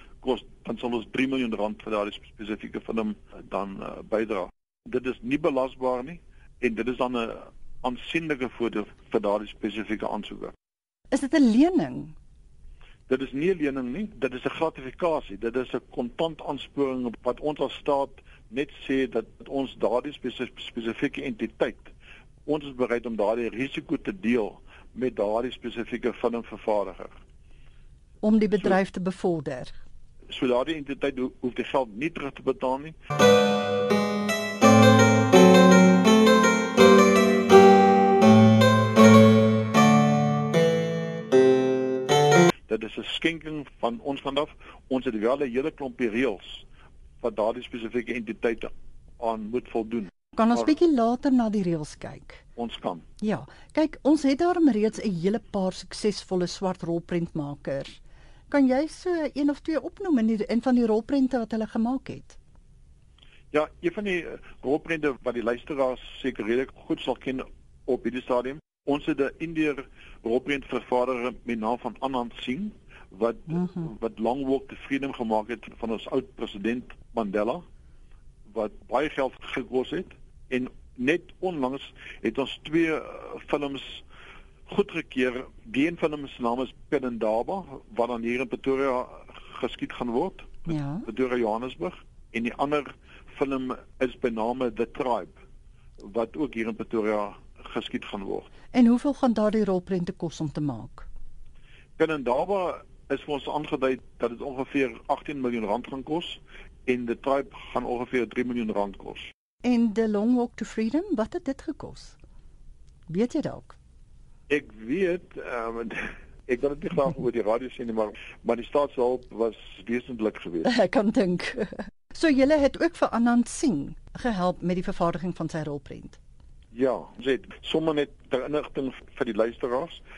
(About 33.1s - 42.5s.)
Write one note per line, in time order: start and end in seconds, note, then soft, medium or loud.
33.19 33.76 G#2 medium
33.19 34.58 D4 soft
33.19 34.12 B4 medium
33.90 34.47 G#3 medium
34.29 34.63 E5 medium
34.62 35.19 A2 medium
34.62 35.30 C4 soft
34.62 34.81 D5 medium
34.83 34.99 C5 medium
34.99 35.29 A#4 medium
35.33 35.91 F#3 medium
35.33 36.74 C4 soft
35.33 35.53 A4 medium
35.54 35.71 C5 medium
35.72 36.02 A#4 medium
36.05 36.63 A3 medium
36.05 36.25 A4 medium
36.27 36.43 C5 medium
36.44 36.79 A#4 medium
36.78 37.36 G2 medium
36.78 37.47 A#3 soft
36.78 36.97 C5 medium
36.98 37.16 D5 medium
37.16 37.52 E5 medium
37.50 38.08 G2 medium
37.50 38.18 A#3 soft
37.50 38.44 G4 medium
38.22 38.81 A2 soft
38.22 38.92 A3 soft
38.61 38.92 C5 medium
38.96 39.59 A2 soft
38.96 39.70 A3 soft
38.96 39.05 C#5 medium
39.04 39.11 A#4 medium
39.14 39.76 C#5 medium
39.74 40.38 D3 soft
39.74 42.06 A3 soft
39.74 41.43 D5 medium
40.54 41.17 E3 soft
41.32 41.94 C3 soft
42.09 42.34 D3 soft
42.09 42.29 A4 medium
42.32 42.50 F3 soft
42.32 42.49 A#4 medium